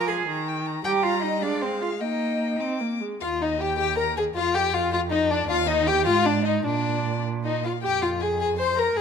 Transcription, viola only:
Already playing: F3
0.27 D#3
0.85 G3
1.42 G#3
2.00 A#3
2.61 C4
2.80 A#3
3.01 G#3
3.20 F4
3.41 D#4
3.60 G4
3.78 G4
3.97 A#4
4.17 G#4
4.36 F4
4.55 G4
4.73 F4
4.92 F4
5.11 D#4
5.31 D4
5.48 F4
5.68 D#4
5.88 G4
6.06 F4
6.25 D4
6.45 D#4
6.64 D4
7.45 D#4
7.64 F4
7.83 G4
8.02 F4
8.22 G#4
8.40 G#4
8.59 C5
8.77 A#4
8.96 G#4

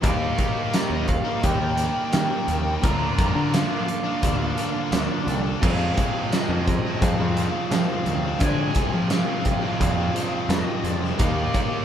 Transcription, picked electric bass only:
0.03 D#2
0.90 D#2
1.44 D#2
1.61 D#2
2.14 D#3
2.48 D#2
2.83 D2
3.18 F2
3.35 D3
4.23 D2
4.92 D2
5.27 C2
5.63 F2
6.49 F2
7.02 F2
7.20 F2
7.71 F3
8.06 D2
8.41 D3
8.76 C2
8.94 F3
9.80 F2
10.49 F2
10.84 F2
11.19 D#2

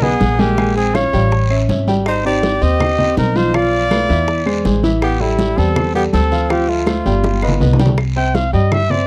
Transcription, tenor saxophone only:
0.02 B3
0.40 A#3
0.77 C4
0.95 F4
2.08 D#4
2.26 G4
2.63 G4
3.18 D#4
3.37 D#4
3.55 F4
5.03 B3
5.21 G3
5.58 C4
5.95 B3
6.14 C4
6.50 C4
6.68 A3

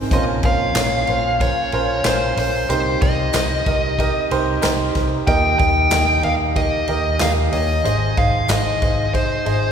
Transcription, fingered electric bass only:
0.12 A#1
0.44 A#1
0.75 A#1
1.08 A#1
1.73 A#1
2.05 A#1
2.37 A#1
2.69 C2
3.02 C2
3.34 C2
3.66 C2
4.31 C2
4.64 C2
4.95 C2
5.28 D#2
5.60 D#2
5.93 D#2
6.25 D#2
6.89 D#2
7.22 D#2
7.53 D#2
7.85 G#1
8.18 G#1
8.49 G#1
8.82 G#1
9.46 G#1

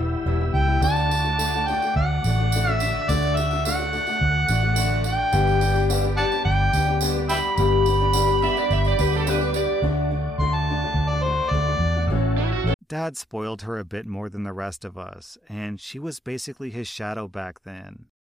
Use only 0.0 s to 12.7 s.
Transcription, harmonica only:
0.54 G5
0.84 A5
1.67 G5
1.96 F#5
2.71 E5
3.09 D5
3.37 E5
3.65 F#5
5.07 G5
6.17 D5 F#5 A5
6.45 G5
7.29 E5 G5 B5
7.56 B5
10.39 C6
10.54 A5
11.09 D5
11.23 C5
11.50 D5

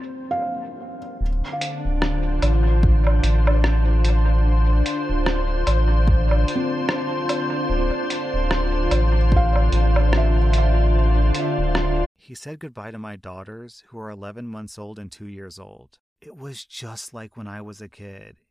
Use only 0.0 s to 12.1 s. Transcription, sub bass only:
1.21 D1
1.85 D1
2.42 A1
3.23 A1
5.09 D1
5.67 A1
7.70 D1
8.34 D1
8.91 A1
9.72 A1
11.58 D1

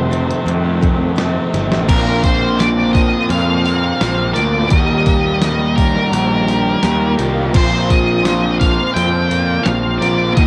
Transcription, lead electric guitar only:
Already playing: C5
1.89 A#4
2.24 C5
2.59 D5
2.93 D#5
3.30 F5
4.34 D5
4.71 D#5
5.76 A#4
7.56 C5
7.90 D#5
8.60 F5
8.94 G5
9.63 F5
9.99 D5
10.35 D#5

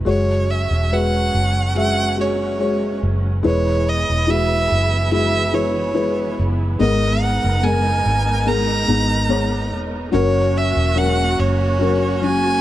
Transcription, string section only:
0.06 F#3 G#3 C#4
3.45 E3 B3 E4 G#4
6.80 G#3 D#4 A#4
10.13 A#3 C#4 F#4

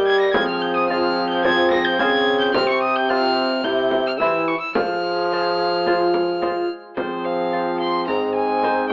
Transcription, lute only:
Already playing: G3 A#3 G4 D#5
0.35 F3
0.90 G#3 F4 C5
1.44 G#3 F4 C5
1.99 C#3 G#3 F4 C5
2.55 C3
3.10 F4 C5
3.65 C3
4.21 E3 E4 C5
4.76 F3
5.32 G#3 F4 C5
5.87 G#3 F4 C5
6.41 G#3 F4 C5
6.98 F3
7.53 F4 C5
8.08 G#2
8.64 D#4 C5

